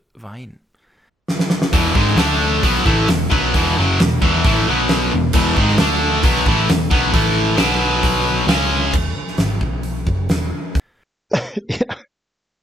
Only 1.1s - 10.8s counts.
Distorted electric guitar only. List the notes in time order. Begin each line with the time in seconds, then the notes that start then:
1.73 E2 B2 E3
1.95 G#2 D#3 G#3
2.17 D3 A3 D4
2.63 B2 F#3 B3
2.85 A2 E3 A3
3.09 E2 B2
3.30 B2 F#3 B3
3.54 E2 B2 E3
3.77 F#2 C#3 F#3
4.00 E2 B2
4.21 E2 B2 E3
4.44 A2 E3 A3
4.68 B2 F#3 B3
5.12 E2 B2
5.34 E2 B2 E3
5.57 G#2 D#3 G#3
5.79 D3 A3 D4
6.23 B2 F#3 B3
6.47 A2 E3 A3
6.70 E2 B2
6.90 B2 F#3 B3
7.12 A2 E3 A3
7.57 B2 F#3 B3
8.48 C#3 G#3 C#4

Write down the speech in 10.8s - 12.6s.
ja.